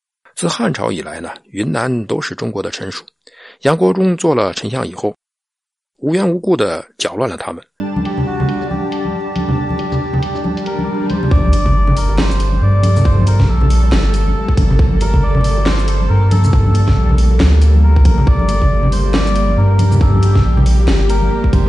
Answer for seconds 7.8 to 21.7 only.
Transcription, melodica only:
X:1
M:4/4
L:1/8
Q:"Swing 16ths" 1/4=138
K:Gm
V:1 name="Melodica"
z G ^F2 G4- | G4- G B2 c | d3 B c2 d2 | c B A4- A z |
z B d2 c2 B A- | A3 z3 B B | d3 c d2 B2 | A3 z2 B2 c |]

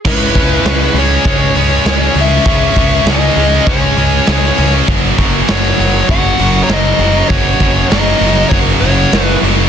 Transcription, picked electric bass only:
X:1
M:4/4
L:1/8
Q:1/4=99
K:C#dor
V:1 name="Picked electric bass" clef=bass
C,, C,, C,, C,, C,, C,, C,, C,, | C,, C,, C,, C,, C,, C,, C,, C,, | F,,, F,,, F,,, F,,, F,,, F,,, F,,, F,,, | F,,, F,,, F,,, F,,, F,,, F,,, F,,, F,,, |]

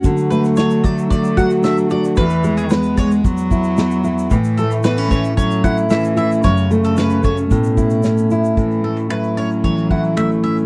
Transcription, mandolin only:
X:1
M:4/4
L:1/16
Q:1/4=113
K:A
V:1 name="Mandolin"
z2 B z c2 d z d2 f z e z d z | B2 z G B2 c z8 z | z2 A z B2 c z c2 f z e z e z | c2 z A B2 c z8 z |
z2 A z B2 c z c2 f z e z e z |]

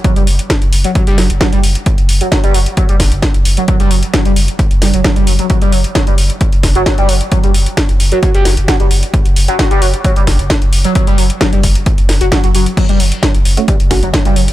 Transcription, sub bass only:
X:1
M:4/4
L:1/16
Q:1/4=132
K:Glyd
V:1 name="Sub bass" clef=bass
z F,,, F,,, z2 F,,, F,,, z2 F,,, F,,, F,,, z F,,, F,,, z | z F,,, F,,, z2 F,,, F,,, z2 F,,, F,,, F,,, z F,,, F,,, z | z F,,, F,,, z2 F,,, F,,, z2 F,,, F,,, F,,, z F,,, F,,, z | z F,,, F,,, z2 F,,, F,,, z2 F,,, F,,, F,,, z F,,, F,,, z |
z F,,, F,,, z2 F,,, F,,, z2 F,,, F,,, F,,, z F,,, F,,, z | z F,,, F,,, z2 F,,, F,,, z2 F,,, F,,, F,,, z F,,, F,,, z | z F,,, F,,, z2 F,,, F,,, z2 F,,, F,,, F,,, z F,,, F,,, z | z F,,, F,,, z2 F,,, F,,, z2 F,,, F,,, F,,, z F,,, F,,, z |]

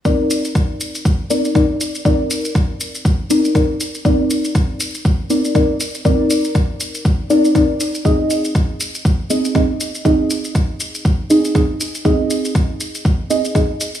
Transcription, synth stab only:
X:1
M:4/4
L:1/8
Q:"Swing 16ths" 1/4=120
K:Cm
V:1 name="Synth stab"
[CEBd]4- [CEBd] [CEBd] [CEBd] z | [CEBd]4- [CEBd] [CEBd] [CEBd] z | [CEBd]4- [CEBd] [CEBd] [CEBd] z | [CEBd]4- [CEBd] [CEBd] [CEBd] z |
[CEAe]4- [CEAe] [CEAe] [CEAe] z | [CEAe]4- [CEAe] [CEAe] [CEAe] z | [CEAe]4- [CEAe] [CEAe] [CEAe] z |]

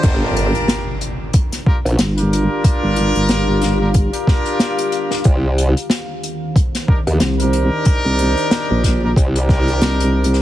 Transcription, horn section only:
X:1
M:4/4
L:1/16
Q:"Swing 16ths" 1/4=92
K:Gphr
V:1 name="Horn section"
[DFGBc]6 z4 [DFGB] z2 [DFGB]3- | [DFGB]6- [DFGB] [DFGB] z [DFGB]6- [DFGB] | z8 z2 [DEGB] z2 [DEGB]3- | [DEGB]6- [DEGB] [DEGB] z [DEGB]6- [DEGB] |]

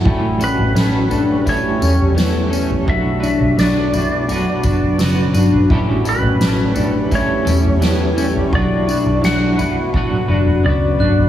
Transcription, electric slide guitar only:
X:1
M:4/4
L:1/8
Q:1/4=85
K:Amix
V:1 name="Electric slide guitar"
z B3 c4 | e2 d4- d z | z B3 c4 | d2 f4 d2 |]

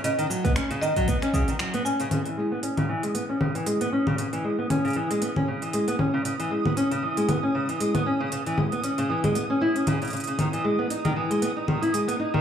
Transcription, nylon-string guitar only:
X:1
M:4/4
L:1/16
Q:"Swing 16ths" 1/4=116
K:C#m
V:1 name="Nylon-string guitar" clef=bass
C, D, F, B, C C, D, F, B, C C, D, F, B, C C, | C, E, G, B, C C, E, G, B, C C, E, G, B, C C, | C, E, G, B, C C, E, G, B, C C, E, G, B, C C, | C, E, G, B, C C, E, G, B, C C, E, G, B, C C, |
C, E, G, B, C C, E, G, B, C E C C, C, C, C, | D, E, G, B, D D, E, G, B, D D, E G, B, D D, |]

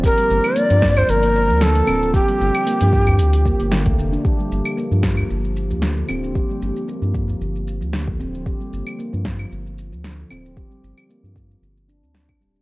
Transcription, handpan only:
X:1
M:4/4
L:1/16
Q:"Swing 16ths" 1/4=114
K:Gm
V:1 name="Handpan" clef=bass
G G, z2 B, F, z4 z F, D, F, C z | G G, z2 B, F, z4 B, B, D, A, D, D | G G, z2 B, F, z4 z F, D, F, C z | G G, z2 B, F, z4 z F, D, F, C z |
G G, z2 B, F, z4 z F, D, F, C z | G G, z2 B, F, z4 D C D D G, D |]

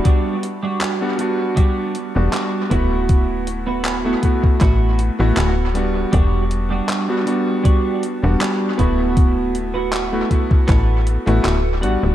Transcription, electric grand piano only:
X:1
M:4/4
L:1/16
Q:"Swing 16ths" 1/4=79
K:Em
V:1 name="Electric grand piano"
[G,B,DF]2 z3 [G,B,DF] [G,B,DF]4- [G,B,DF] [G,B,DF]3 [A,B,EF]2- | [A,B,EF]4- [A,B,EF] [A,B,EF] [A,B,EF]4- [A,B,EF] [A,B,EF]2 z [G,B,DF]2- | [G,B,DF]4- [G,B,DF] [G,B,DF] [G,B,DF]4- [G,B,DF] [G,B,DF]3 [A,B,EF]2- | [A,B,EF]4- [A,B,EF] [A,B,EF] [A,B,EF]4- [A,B,EF] [A,B,EF]2 z [G,B,DF]2 |]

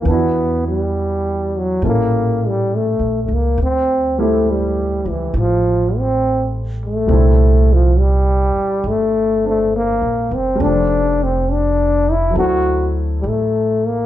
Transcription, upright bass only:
X:1
M:4/4
L:1/8
Q:"Swing" 1/4=68
K:Dm
V:1 name="Upright bass" clef=bass
E,,4 A,,,2- (3A,,, B,,, ^C,, | D,,3 _D,, A,,,4 | C,,3 z G,,,2- (3G,,, B,,, _G,,, | F,,,4 D,,2 A,,,2 |]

